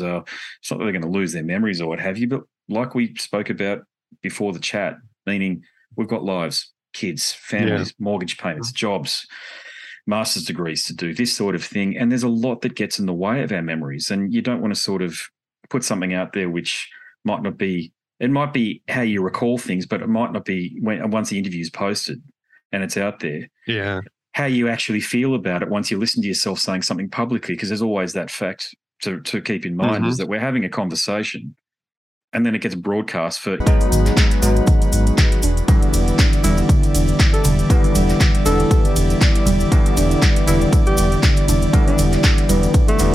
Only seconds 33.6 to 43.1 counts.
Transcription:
Already playing: analog synth pad G#3 F#4 B4
33.66 tine electric piano F#3 G#3 B3 D#4, synth arpeggio sound G#3, kick, closed hi-hat, cabasa
33.80 open hi-hat, cabasa
33.92 sub bass G#1, synth arpeggio sound D#3, open hi-hat, cabasa
34.06 clap, closed hi-hat, cabasa
34.17 synth arpeggio sound G#3, kick, clap, closed hi-hat, cabasa
34.31 closed hi-hat, cabasa
34.42 sub bass G#1, tine electric piano F#3 G#3 B3 D#4, synth arpeggio sound G#3, open hi-hat, cabasa
34.56 closed hi-hat, cabasa
34.67 synth arpeggio sound D#3, kick, closed hi-hat, cabasa
34.82 closed hi-hat, cabasa
34.92 sub bass G#1, synth arpeggio sound D#4, open hi-hat, cabasa
35.07 closed hi-hat, cabasa
35.18 synth arpeggio sound D#3, kick, clap, closed hi-hat, cabasa
35.32 closed hi-hat, cabasa
35.42 sub bass E1, analog synth pad G3 E4 D5, synth arpeggio sound D4, open hi-hat, cabasa
35.57 closed hi-hat, cabasa
35.68 tine electric piano D3 E3 G3 B3, synth arpeggio sound G3, kick, closed hi-hat, ride, cabasa
35.82 closed hi-hat, cabasa
35.93 sub bass E1, synth arpeggio sound D3, open hi-hat, ride, cabasa
36.08 closed hi-hat, cabasa
36.19 synth arpeggio sound D4, kick, clap, closed hi-hat, ride, cabasa
36.33 closed hi-hat, cabasa
36.44 sub bass E1, tine electric piano D3 E3 G3 B3, synth arpeggio sound G3, alto saxophone E4, open hi-hat, ride, muted conga, cabasa
36.57 closed hi-hat, muted conga, cabasa
36.69 synth arpeggio sound D3, kick, closed hi-hat, ride, cabasa
36.83 closed hi-hat, muted conga, cabasa
36.94 sub bass E1, synth arpeggio sound D4, open hi-hat, ride, cabasa
37.08 closed hi-hat, cabasa
37.20 synth arpeggio sound G3, kick, clap, closed hi-hat, ride, cabasa
37.33 alto saxophone A4, closed hi-hat, cabasa
37.44 sub bass E1, synth arpeggio sound D3, open hi-hat, ride, low conga, cabasa
37.59 closed hi-hat, high conga, cabasa
37.70 tine electric piano D3 E3 G3 B3, synth arpeggio sound D4, kick, closed hi-hat, ride, cabasa
37.84 open hi-hat, high conga, cabasa
37.95 sub bass E1, synth arpeggio sound G3, open hi-hat, ride, cabasa
38.09 clap, closed hi-hat, cabasa
38.20 synth arpeggio sound D3, kick, clap, closed hi-hat, ride, cabasa
38.35 closed hi-hat, cabasa
38.45 sub bass E1, tine electric piano D3 E3 G3 B3, synth arpeggio sound D4, alto saxophone A4, open hi-hat, ride, cabasa
38.59 closed hi-hat, muted conga, cabasa
38.71 synth arpeggio sound G3, kick, closed hi-hat, ride, cabasa
38.85 closed hi-hat, high conga, cabasa
38.96 sub bass E1, synth arpeggio sound D3, open hi-hat, ride, muted conga, cabasa
39.10 closed hi-hat, cabasa
39.21 synth arpeggio sound D4, kick, clap, closed hi-hat, ride, cabasa
39.35 closed hi-hat, cabasa
39.46 sub bass E1, synth arpeggio sound G3, open hi-hat, ride, low conga, cabasa
39.60 closed hi-hat, high conga, cabasa
39.71 tine electric piano D3 E3 G3 B3, synth arpeggio sound D3, kick, closed hi-hat, ride, cabasa
39.86 closed hi-hat, cabasa
39.97 sub bass E1, synth arpeggio sound D4, open hi-hat, ride, cabasa
40.11 closed hi-hat, cabasa
40.22 synth arpeggio sound G3, kick, clap, closed hi-hat, ride, cabasa
40.36 closed hi-hat, cabasa
40.47 sub bass E1, tine electric piano D3 E3 G3 B3, synth arpeggio sound D3, alto saxophone E4, open hi-hat, ride, muted conga, cabasa
40.61 closed hi-hat, muted conga, cabasa
40.73 synth arpeggio sound D4, kick, closed hi-hat, ride, cabasa
40.86 alto saxophone G4, closed hi-hat, muted conga, cabasa
40.97 sub bass E1, synth arpeggio sound G3, open hi-hat, ride, cabasa
41.12 closed hi-hat, cabasa
41.23 synth arpeggio sound D3, kick, clap, closed hi-hat, ride, cabasa
41.36 closed hi-hat, cabasa
41.48 sub bass E1, synth arpeggio sound D4, open hi-hat, ride, low conga, cabasa
41.62 closed hi-hat, high conga, cabasa
41.73 tine electric piano D3 E3 G3 B3, synth arpeggio sound G3, kick, closed hi-hat, ride, cabasa
41.87 alto saxophone D4, open hi-hat, high conga, cabasa
41.98 sub bass E1, synth arpeggio sound D3, open hi-hat, ride, cabasa
42.13 clap, closed hi-hat, cabasa
42.23 synth arpeggio sound D4, kick, clap, closed hi-hat, ride, cabasa
42.38 closed hi-hat, cabasa
42.49 sub bass E1, tine electric piano D3 E3 G3 B3, synth arpeggio sound G3, open hi-hat, ride, muted conga, cabasa
42.63 closed hi-hat, muted conga, cabasa
42.74 synth arpeggio sound D3, kick, closed hi-hat, ride, cabasa
42.88 alto saxophone A3, closed hi-hat, high conga, cabasa
42.99 sub bass E1, tine electric piano D3 E3 G3 B3, synth arpeggio sound D4, open hi-hat, ride, muted conga, cabasa

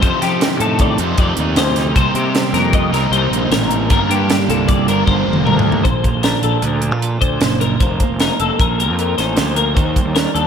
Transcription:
Already playing: clean electric guitar C4 G4
0.01 overdriven electric guitar F2 C3 D#3 A3 D#4, fingered electric bass F2, clean electric guitar F3 C5, kick, closed hi-hat
0.22 fingered electric bass F3, clean electric guitar D#4 G4, snare, closed hi-hat
0.41 clean electric guitar C4, snare, closed hi-hat
0.60 fingered electric bass A2, clean electric guitar A4, closed hi-hat
0.65 clean electric guitar D#4
0.79 clean electric guitar G4 D5, kick, closed hi-hat
0.98 fingered electric bass F2, overdriven electric guitar F2 C3 D#3 A3 D#4, clean electric guitar C5, closed hi-hat
1.03 clean electric guitar G4
1.18 overdriven electric guitar F2 C3 D#3 A3 D#4, fingered electric bass F2, clean electric guitar G4 D5, kick, closed hi-hat
1.37 fingered electric bass D#2, clean electric guitar D#4, closed hi-hat
1.56 fingered electric bass D2, clean electric guitar F3 C5, snare, closed hi-hat
1.76 clean electric guitar D#4, snare, closed hi-hat
1.95 fingered electric bass C2, overdriven electric guitar C3 G3 C4 D#4, clean electric guitar C3 G3 A#3 C5, kick, closed hi-hat
2.00 clean electric guitar D#4 A#4
2.14 fingered electric bass C3, clean electric guitar A#3 G4, closed hi-hat
2.35 clean electric guitar G3, snare, closed hi-hat
2.53 fingered electric bass F2, clean electric guitar A#3 A#4, snare, closed hi-hat
2.73 clean electric guitar D#4 D#5, kick, closed hi-hat
2.91 fingered electric bass C2, overdriven electric guitar C3 G3 C4 D#4, clean electric guitar A#4, snare, closed hi-hat
2.97 clean electric guitar A#4
3.11 fingered electric bass C2, overdriven electric guitar C3 G3 C4, clean electric guitar D#4 C5, closed hi-hat
3.15 overdriven electric guitar D#4
3.31 fingered electric bass A#1, clean electric guitar A#3, closed hi-hat
3.50 fingered electric bass A1, clean electric guitar A#2 A#4, snare, closed hi-hat
3.71 clean electric guitar A2, closed hi-hat
3.90 fingered electric bass G1, overdriven electric guitar G2 D3 G3 A#3 D4, clean electric guitar G2 A#4, kick, closed hi-hat
4.09 fingered electric bass G2, clean electric guitar A#3 G4, closed hi-hat
4.29 clean electric guitar G3, snare, closed hi-hat
4.49 fingered electric bass C2, clean electric guitar A#3 A4, closed hi-hat
4.68 clean electric guitar F4 D5, kick, closed hi-hat
4.88 fingered electric bass G1, overdriven electric guitar G2 D3 G3 A#3 D4, clean electric guitar A#4 C5, closed hi-hat
5.06 fingered electric bass G1, overdriven electric guitar G2 D3 G3 A#3 D4, clean electric guitar F4 C5, kick
5.28 fingered electric bass F1, clean electric guitar A#3
5.33 mid tom
5.45 fingered electric bass D2, clean electric guitar G2 A#4, mid tom
5.59 floor tom
5.67 clean electric guitar A#3
5.72 floor tom
5.83 fingered electric bass A#1, clean electric guitar A#2 A4 C5, kick, closed hi-hat
6.04 clean electric guitar F3, kick, closed hi-hat
6.15 fingered electric bass A#1
6.23 clean electric guitar D4 A#4, snare, closed hi-hat
6.42 fingered electric bass A#1, clean electric guitar F3 A4, closed hi-hat
6.62 fingered electric bass D2, clean electric guitar D4 A#4, closed hi-hat
6.81 clean electric guitar D4, closed hi-hat
6.91 fingered electric bass A#2, clean electric guitar F4
7.02 clean electric guitar A4, closed hi-hat
7.21 fingered electric bass D2, clean electric guitar D4 C5, kick, closed hi-hat
7.41 fingered electric bass F#1, clean electric guitar A#2 G4, snare, closed hi-hat
7.51 clean electric guitar A4
7.60 clean electric guitar F3 A#4, closed hi-hat
7.80 fingered electric bass F1, clean electric guitar F3 A#4 C5, kick, closed hi-hat
8.00 clean electric guitar A#3, kick, closed hi-hat
8.10 fingered electric bass F1
8.20 clean electric guitar D#4 A#4, snare, closed hi-hat
8.40 fingered electric bass F1, clean electric guitar A#3 A4, closed hi-hat
8.60 fingered electric bass A#1, clean electric guitar D#4 A#4, kick, closed hi-hat
8.79 clean electric guitar G4 A#4, closed hi-hat
8.90 fingered electric bass F2, clean electric guitar A#4
8.99 clean electric guitar A#4, closed hi-hat
9.18 fingered electric bass A1, clean electric guitar D#4 C5, snare, closed hi-hat
9.37 fingered electric bass D2, clean electric guitar F3 G4, snare, closed hi-hat
9.48 clean electric guitar A#4
9.56 clean electric guitar A#3 A#4, closed hi-hat
9.75 fingered electric bass D#2, clean electric guitar D#3 G4 C5, kick, closed hi-hat
9.96 clean electric guitar G3, kick, closed hi-hat
10.06 fingered electric bass D#2
10.15 clean electric guitar D4 A#4, snare, closed hi-hat
10.34 fingered electric bass D#2, clean electric guitar G3 A4, closed hi-hat

